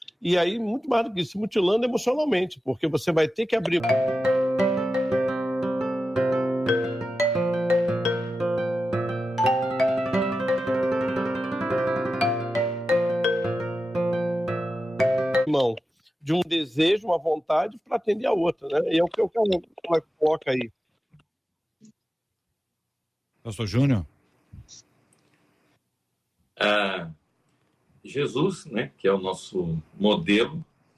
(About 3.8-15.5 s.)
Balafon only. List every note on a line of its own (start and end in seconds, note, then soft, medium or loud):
3.84 3.90 F5 medium
3.89 4.25 E5 medium
4.25 4.57 C5 medium
4.60 4.92 D5 medium
4.94 6.29 C5 medium
6.69 7.17 A#4 medium
7.20 7.72 D5 loud
7.70 8.03 C5 medium
8.05 9.05 A#4 medium
9.38 9.44 A5 medium
9.46 9.81 G5 loud
9.80 10.11 E5 medium
10.14 10.49 D5 medium
10.48 11.48 C5 medium
12.21 12.57 F5 loud
12.55 12.91 D5 medium
12.89 13.05 C5 medium
13.24 14.60 A#4 medium
15.00 15.35 E5 medium
15.35 15.46 C5 medium